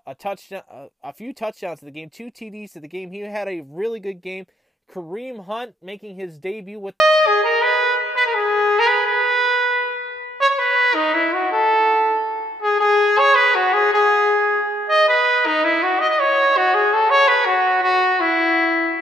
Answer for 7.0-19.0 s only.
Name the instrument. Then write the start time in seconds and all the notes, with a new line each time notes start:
trumpet
Already playing: D#5
7.27 G#4
7.44 A#4
7.62 B4
8.16 B4
8.27 A#4
8.34 G#4
8.79 A#4
8.87 B4
9.06 B4
10.41 C#5
10.50 C#5
10.59 B4
10.94 D#4
11.14 E4
11.33 F#4
11.52 A4
12.62 G#4
12.80 G#4
13.18 C#5
13.35 B4
13.55 F#4
13.73 G#4
13.94 G#4
14.89 D#5
15.09 B4
15.46 D#4
15.64 E4
15.83 F#4
16.00 D#5
16.09 D#5
16.20 C#5
16.57 F#4
16.74 G#4
16.94 A4
17.10 C#5
17.28 B4
17.45 F#4
17.83 F#4
18.20 E4